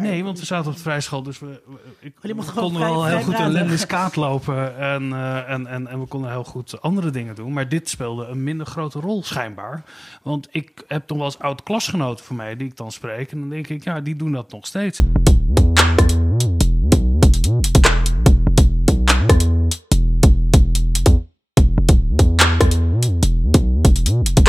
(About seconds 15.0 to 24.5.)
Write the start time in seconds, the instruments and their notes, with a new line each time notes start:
Already playing: 808-style bass E1
15.16 808-style bass E1
15.27 808-style bass D1, kick, closed hi-hat
15.47 808-style bass E2
15.57 808-style bass E2, kick, closed hi-hat
15.78 clap, closed hi-hat
15.98 808-style bass E2, kick, cross-stick, closed hi-hat
16.09 closed hi-hat
16.30 808-style bass B2
16.40 closed hi-hat
16.46 808-style bass E2
16.61 808-style bass E1, closed hi-hat
16.81 808-style bass E2
16.92 808-style bass B1, kick, closed hi-hat
17.13 808-style bass E2
17.23 808-style bass E1, kick, closed hi-hat
17.34 closed hi-hat
17.43 808-style bass B2, closed hi-hat
17.59 808-style bass E1
17.64 closed hi-hat
17.75 808-style bass E1, kick, closed hi-hat
17.85 cross-stick, clap
18.06 closed hi-hat
18.16 808-style bass B1
18.26 808-style bass E1, kick, closed hi-hat
18.47 808-style bass E1
18.58 808-style bass E1, kick, closed hi-hat
18.78 808-style bass F1
18.88 808-style bass B1, kick, closed hi-hat
19.09 clap, closed hi-hat
19.20 808-style bass B2
19.29 808-style bass E2, kick, cross-stick, closed hi-hat
19.40 closed hi-hat
19.71 closed hi-hat
19.92 808-style bass E1, closed hi-hat
20.23 808-style bass E1, kick, closed hi-hat
20.54 808-style bass E1, kick, closed hi-hat
20.75 closed hi-hat
20.95 808-style bass F1, closed hi-hat
21.06 808-style bass E2, kick, closed hi-hat
21.57 808-style bass E1, kick, closed hi-hat
21.78 808-style bass E1
21.89 808-style bass D1, kick, closed hi-hat
22.09 808-style bass E2
22.19 808-style bass E2, kick, closed hi-hat
22.40 clap, closed hi-hat
22.61 808-style bass E2, kick, cross-stick, closed hi-hat
22.71 closed hi-hat
22.92 808-style bass B2
23.03 closed hi-hat
23.07 808-style bass E2
23.23 808-style bass E1, closed hi-hat
23.43 808-style bass E2
23.54 808-style bass B1, kick, closed hi-hat
23.75 808-style bass E2
23.85 808-style bass E1, kick, closed hi-hat
23.96 closed hi-hat
24.05 808-style bass B2, closed hi-hat
24.21 808-style bass E1
24.26 closed hi-hat
24.37 808-style bass E1, kick, closed hi-hat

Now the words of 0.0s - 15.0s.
Nee, want we zaten op de vrijschool, dus we, we ik oh, konden wel heel goed een lenniskaat lopen en, uh, en, en, en we konden heel goed andere dingen doen. Maar dit speelde een minder grote rol schijnbaar. Want ik heb toch wel eens oud-klasgenoten van mij die ik dan spreek. En dan denk ik, ja, die doen dat nog steeds.